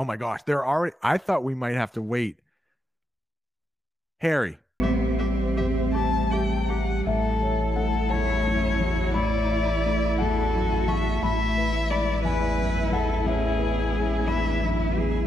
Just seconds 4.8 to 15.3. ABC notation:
X:1
M:6/8
L:1/8
Q:3/8=58
K:A
V:1 name="Violin"
e e e a =g f | A2 A c3 | d3 A2 e | e2 d B2 A |
G3 e z2 |]
V:2 name="Viola"
=G G G G G G | E6- | E6 | E6- |
E6 |]
V:3 name="Ambient pad"
[=G,=Ge]6 | [A,Ee]6- | [A,Ee]6 | [B,EB]6- |
[B,EB]6 |]
V:4 name="Cello"
=C4- C z | z3 E C F | E3 F3 | E3 E3 |
C B, C D E G |]
V:5 name="Felt piano"
z6 | e2 f a3 | b3 f2 c' | b2 b g2 f |
e3 b z2 |]
V:6 name="Felt piano" clef=bass
[A,,,=G] =G, E,, G e G | A,,, c A, E,, F,, E,, | A,,, e A, E,, F,, E,, | A,,, B G, E,, F,, E,, |
A,,, B G, E,, F,, E,, |]
V:7 name="Sub bass" clef=bass
A,,,6 | A,,,6- | A,,,6 | A,,,6- |
A,,,6 |]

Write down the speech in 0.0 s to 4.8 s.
my gosh, there already, I thought we might have to wait. Harry,